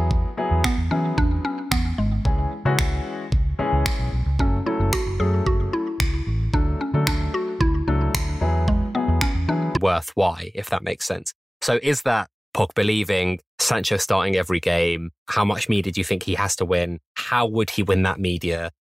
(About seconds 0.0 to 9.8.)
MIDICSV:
0, 0, Header, 1, 6, 480
1, 0, Start_track
1, 0, Tempo, 535714
1, 97, Time_signature, 4, 2, 24, 8
1, 8757, End_track
2, 0, Start_track
2, 0, Title_t, "Synth pluck"
2, 0, Program_c, 0, 84
2, 576, Note_on_c, 0, 59, 99
2, 684, Note_off_c, 0, 59, 0
2, 815, Note_on_c, 0, 61, 100
2, 1039, Note_off_c, 0, 61, 0
2, 1055, Note_on_c, 0, 62, 116
2, 1279, Note_off_c, 0, 62, 0
2, 1296, Note_on_c, 0, 61, 102
2, 1534, Note_on_c, 0, 59, 99
2, 1543, Note_off_c, 0, 61, 0
2, 1759, Note_off_c, 0, 59, 0
2, 1777, Note_on_c, 0, 56, 83
2, 2461, Note_off_c, 0, 56, 0
2, 3943, Note_on_c, 0, 61, 92
2, 4179, Note_on_c, 0, 64, 90
2, 4187, Note_off_c, 0, 61, 0
2, 4418, Note_on_c, 0, 66, 101
2, 4425, Note_off_c, 0, 64, 0
2, 4641, Note_off_c, 0, 66, 0
2, 4657, Note_on_c, 0, 68, 105
2, 4880, Note_off_c, 0, 68, 0
2, 4896, Note_on_c, 0, 66, 106
2, 5137, Note_on_c, 0, 64, 88
2, 5143, Note_off_c, 0, 66, 0
2, 5583, Note_off_c, 0, 64, 0
2, 5858, Note_on_c, 0, 62, 93
2, 6100, Note_on_c, 0, 61, 82
2, 6105, Note_off_c, 0, 62, 0
2, 6339, Note_on_c, 0, 62, 92
2, 6345, Note_off_c, 0, 61, 0
2, 6578, Note_on_c, 0, 66, 108
2, 6585, Note_off_c, 0, 62, 0
2, 6801, Note_off_c, 0, 66, 0
2, 6814, Note_on_c, 0, 64, 109
2, 7058, Note_on_c, 0, 62, 84
2, 7062, Note_off_c, 0, 64, 0
2, 7503, Note_off_c, 0, 62, 0
2, 7778, Note_on_c, 0, 56, 95
2, 8000, Note_off_c, 0, 56, 0
2, 8017, Note_on_c, 0, 59, 96
2, 8258, Note_on_c, 0, 61, 97
2, 8264, Note_off_c, 0, 59, 0
2, 8500, Note_on_c, 0, 62, 102
2, 8504, Note_off_c, 0, 61, 0
2, 8721, Note_off_c, 0, 62, 0
2, 8757, End_track
3, 0, Start_track
3, 0, Title_t, "Grand piano"
3, 0, Program_c, 1, 0
3, 0, Note_on_c, 1, 54, 79
3, 0, Note_on_c, 1, 59, 71
3, 0, Note_on_c, 1, 64, 72
3, 0, Note_on_c, 1, 68, 82
3, 240, Note_off_c, 1, 54, 0
3, 241, Note_off_c, 1, 59, 0
3, 242, Note_off_c, 1, 64, 0
3, 243, Note_off_c, 1, 68, 0
3, 335, Note_on_c, 1, 54, 85
3, 336, Note_on_c, 1, 59, 77
3, 337, Note_on_c, 1, 64, 75
3, 338, Note_on_c, 1, 68, 94
3, 626, Note_off_c, 1, 54, 0
3, 627, Note_off_c, 1, 59, 0
3, 627, Note_off_c, 1, 64, 0
3, 628, Note_off_c, 1, 68, 0
3, 814, Note_on_c, 1, 54, 70
3, 815, Note_on_c, 1, 59, 63
3, 816, Note_on_c, 1, 64, 66
3, 818, Note_on_c, 1, 68, 79
3, 1396, Note_off_c, 1, 54, 0
3, 1397, Note_off_c, 1, 59, 0
3, 1397, Note_off_c, 1, 64, 0
3, 1398, Note_off_c, 1, 68, 0
3, 2015, Note_on_c, 1, 52, 73
3, 2017, Note_on_c, 1, 56, 65
3, 2018, Note_on_c, 1, 61, 62
3, 2021, Note_on_c, 1, 68, 79
3, 2234, Note_off_c, 1, 52, 0
3, 2234, Note_off_c, 1, 56, 0
3, 2235, Note_off_c, 1, 61, 0
3, 2236, Note_off_c, 1, 68, 0
3, 2377, Note_on_c, 1, 52, 88
3, 2379, Note_on_c, 1, 56, 80
3, 2380, Note_on_c, 1, 61, 80
3, 2381, Note_on_c, 1, 66, 96
3, 2885, Note_off_c, 1, 52, 0
3, 2886, Note_off_c, 1, 56, 0
3, 2887, Note_off_c, 1, 61, 0
3, 2887, Note_off_c, 1, 66, 0
3, 3214, Note_on_c, 1, 52, 89
3, 3216, Note_on_c, 1, 56, 81
3, 3217, Note_on_c, 1, 61, 82
3, 3218, Note_on_c, 1, 68, 93
3, 3651, Note_off_c, 1, 52, 0
3, 3652, Note_off_c, 1, 56, 0
3, 3652, Note_off_c, 1, 61, 0
3, 3653, Note_off_c, 1, 68, 0
3, 3936, Note_on_c, 1, 54, 72
3, 3937, Note_on_c, 1, 57, 66
3, 3939, Note_on_c, 1, 61, 64
3, 3942, Note_on_c, 1, 69, 79
3, 4081, Note_off_c, 1, 54, 0
3, 4082, Note_off_c, 1, 57, 0
3, 4083, Note_off_c, 1, 61, 0
3, 4084, Note_off_c, 1, 69, 0
3, 4175, Note_on_c, 1, 54, 71
3, 4176, Note_on_c, 1, 57, 63
3, 4178, Note_on_c, 1, 61, 64
3, 4180, Note_on_c, 1, 69, 78
3, 4466, Note_off_c, 1, 54, 0
3, 4467, Note_off_c, 1, 57, 0
3, 4468, Note_off_c, 1, 61, 0
3, 4469, Note_off_c, 1, 69, 0
3, 4653, Note_on_c, 1, 54, 73
3, 4656, Note_on_c, 1, 57, 66
3, 4657, Note_on_c, 1, 61, 65
3, 4659, Note_on_c, 1, 69, 77
3, 5236, Note_off_c, 1, 54, 0
3, 5237, Note_off_c, 1, 57, 0
3, 5238, Note_off_c, 1, 61, 0
3, 5239, Note_off_c, 1, 69, 0
3, 5854, Note_on_c, 1, 54, 73
3, 5856, Note_on_c, 1, 57, 68
3, 5858, Note_on_c, 1, 62, 67
3, 5859, Note_on_c, 1, 69, 78
3, 6073, Note_off_c, 1, 54, 0
3, 6074, Note_off_c, 1, 57, 0
3, 6075, Note_off_c, 1, 62, 0
3, 6076, Note_off_c, 1, 69, 0
3, 6214, Note_on_c, 1, 54, 71
3, 6217, Note_on_c, 1, 57, 65
3, 6217, Note_on_c, 1, 62, 67
3, 6220, Note_on_c, 1, 69, 81
3, 6724, Note_off_c, 1, 54, 0
3, 6725, Note_off_c, 1, 57, 0
3, 6725, Note_off_c, 1, 62, 0
3, 6727, Note_off_c, 1, 69, 0
3, 7056, Note_on_c, 1, 54, 76
3, 7057, Note_on_c, 1, 57, 69
3, 7059, Note_on_c, 1, 62, 67
3, 7061, Note_on_c, 1, 69, 83
3, 7492, Note_off_c, 1, 54, 0
3, 7492, Note_off_c, 1, 57, 0
3, 7493, Note_off_c, 1, 62, 0
3, 7494, Note_off_c, 1, 69, 0
3, 7534, Note_on_c, 1, 54, 81
3, 7535, Note_on_c, 1, 59, 72
3, 7537, Note_on_c, 1, 64, 74
3, 7539, Note_on_c, 1, 68, 84
3, 7919, Note_off_c, 1, 54, 0
3, 7920, Note_off_c, 1, 59, 0
3, 7921, Note_off_c, 1, 64, 0
3, 7922, Note_off_c, 1, 68, 0
3, 8016, Note_on_c, 1, 54, 73
3, 8018, Note_on_c, 1, 59, 68
3, 8019, Note_on_c, 1, 64, 64
3, 8021, Note_on_c, 1, 68, 81
3, 8307, Note_off_c, 1, 54, 0
3, 8308, Note_off_c, 1, 59, 0
3, 8308, Note_off_c, 1, 64, 0
3, 8309, Note_off_c, 1, 68, 0
3, 8496, Note_on_c, 1, 54, 72
3, 8497, Note_on_c, 1, 59, 68
3, 8500, Note_on_c, 1, 64, 65
3, 8500, Note_on_c, 1, 68, 77
3, 8757, Note_off_c, 1, 54, 0
3, 8757, Note_off_c, 1, 59, 0
3, 8757, Note_off_c, 1, 64, 0
3, 8757, Note_off_c, 1, 68, 0
3, 8757, End_track
4, 0, Start_track
4, 0, Title_t, "Fingered electric bass"
4, 0, Program_c, 2, 33
4, 0, Note_on_c, 2, 40, 96
4, 206, Note_off_c, 2, 40, 0
4, 457, Note_on_c, 2, 40, 93
4, 544, Note_off_c, 2, 40, 0
4, 696, Note_on_c, 2, 40, 88
4, 784, Note_off_c, 2, 40, 0
4, 816, Note_on_c, 2, 52, 92
4, 991, Note_off_c, 2, 52, 0
4, 1058, Note_on_c, 2, 40, 98
4, 1232, Note_off_c, 2, 40, 0
4, 1538, Note_on_c, 2, 40, 97
4, 1712, Note_off_c, 2, 40, 0
4, 1776, Note_on_c, 2, 32, 84
4, 1951, Note_off_c, 2, 32, 0
4, 2018, Note_on_c, 2, 37, 101
4, 2192, Note_off_c, 2, 37, 0
4, 2377, Note_on_c, 2, 49, 99
4, 2464, Note_off_c, 2, 49, 0
4, 2500, Note_on_c, 2, 37, 83
4, 2673, Note_off_c, 2, 37, 0
4, 2977, Note_on_c, 2, 37, 93
4, 3152, Note_off_c, 2, 37, 0
4, 3337, Note_on_c, 2, 37, 84
4, 3424, Note_off_c, 2, 37, 0
4, 3577, Note_on_c, 2, 35, 80
4, 3664, Note_off_c, 2, 35, 0
4, 3697, Note_on_c, 2, 35, 90
4, 3784, Note_off_c, 2, 35, 0
4, 3817, Note_on_c, 2, 37, 93
4, 3904, Note_off_c, 2, 37, 0
4, 3937, Note_on_c, 2, 30, 103
4, 4112, Note_off_c, 2, 30, 0
4, 4297, Note_on_c, 2, 30, 92
4, 4384, Note_off_c, 2, 30, 0
4, 4537, Note_on_c, 2, 30, 90
4, 4624, Note_off_c, 2, 30, 0
4, 4657, Note_on_c, 2, 42, 100
4, 4832, Note_off_c, 2, 42, 0
4, 4896, Note_on_c, 2, 30, 103
4, 5071, Note_off_c, 2, 30, 0
4, 5377, Note_on_c, 2, 37, 87
4, 5552, Note_off_c, 2, 37, 0
4, 5616, Note_on_c, 2, 33, 90
4, 5791, Note_off_c, 2, 33, 0
4, 5856, Note_on_c, 2, 38, 103
4, 6031, Note_off_c, 2, 38, 0
4, 6215, Note_on_c, 2, 50, 102
4, 6303, Note_off_c, 2, 50, 0
4, 6339, Note_on_c, 2, 38, 91
4, 6513, Note_off_c, 2, 38, 0
4, 6815, Note_on_c, 2, 38, 98
4, 6990, Note_off_c, 2, 38, 0
4, 7056, Note_on_c, 2, 37, 87
4, 7230, Note_off_c, 2, 37, 0
4, 7297, Note_on_c, 2, 38, 91
4, 7471, Note_off_c, 2, 38, 0
4, 7536, Note_on_c, 2, 40, 91
4, 7885, Note_off_c, 2, 40, 0
4, 8136, Note_on_c, 2, 40, 93
4, 8223, Note_off_c, 2, 40, 0
4, 8375, Note_on_c, 2, 40, 95
4, 8463, Note_off_c, 2, 40, 0
4, 8494, Note_on_c, 2, 52, 94
4, 8670, Note_off_c, 2, 52, 0
4, 8757, End_track
5, 0, Start_track
5, 0, Title_t, "Muted fingered electric bass strokes"
5, 3217, Note_on_c, 9, 29, 47
5, 3307, Note_off_c, 9, 29, 0
5, 8757, End_track
6, 0, Start_track
6, 0, Title_t, "Drums"
6, 97, Note_on_c, 9, 36, 107
6, 186, Note_off_c, 9, 36, 0
6, 576, Note_on_c, 9, 26, 109
6, 580, Note_on_c, 9, 36, 99
6, 666, Note_off_c, 9, 26, 0
6, 669, Note_off_c, 9, 36, 0
6, 1057, Note_on_c, 9, 36, 109
6, 1147, Note_off_c, 9, 36, 0
6, 1538, Note_on_c, 9, 26, 114
6, 1538, Note_on_c, 9, 36, 116
6, 1627, Note_off_c, 9, 26, 0
6, 1628, Note_off_c, 9, 36, 0
6, 2018, Note_on_c, 9, 36, 106
6, 2107, Note_off_c, 9, 36, 0
6, 2497, Note_on_c, 9, 26, 112
6, 2500, Note_on_c, 9, 36, 101
6, 2586, Note_off_c, 9, 26, 0
6, 2590, Note_off_c, 9, 36, 0
6, 2977, Note_on_c, 9, 36, 109
6, 3067, Note_off_c, 9, 36, 0
6, 3458, Note_on_c, 9, 26, 109
6, 3458, Note_on_c, 9, 36, 107
6, 3547, Note_off_c, 9, 26, 0
6, 3547, Note_off_c, 9, 36, 0
6, 3937, Note_on_c, 9, 36, 104
6, 4027, Note_off_c, 9, 36, 0
6, 4416, Note_on_c, 9, 26, 111
6, 4420, Note_on_c, 9, 36, 98
6, 4505, Note_off_c, 9, 26, 0
6, 4509, Note_off_c, 9, 36, 0
6, 4897, Note_on_c, 9, 36, 107
6, 4986, Note_off_c, 9, 36, 0
6, 5377, Note_on_c, 9, 26, 109
6, 5377, Note_on_c, 9, 36, 110
6, 5466, Note_off_c, 9, 26, 0
6, 5467, Note_off_c, 9, 36, 0
6, 5856, Note_on_c, 9, 36, 108
6, 5946, Note_off_c, 9, 36, 0
6, 6335, Note_on_c, 9, 26, 114
6, 6339, Note_on_c, 9, 36, 100
6, 6424, Note_off_c, 9, 26, 0
6, 6428, Note_off_c, 9, 36, 0
6, 6816, Note_on_c, 9, 36, 112
6, 6906, Note_off_c, 9, 36, 0
6, 7298, Note_on_c, 9, 36, 118
6, 7299, Note_on_c, 9, 26, 112
6, 7387, Note_off_c, 9, 36, 0
6, 7388, Note_off_c, 9, 26, 0
6, 7776, Note_on_c, 9, 36, 107
6, 7866, Note_off_c, 9, 36, 0
6, 8255, Note_on_c, 9, 26, 112
6, 8259, Note_on_c, 9, 36, 102
6, 8345, Note_off_c, 9, 26, 0
6, 8349, Note_off_c, 9, 36, 0
6, 8757, End_track
0, 0, End_of_file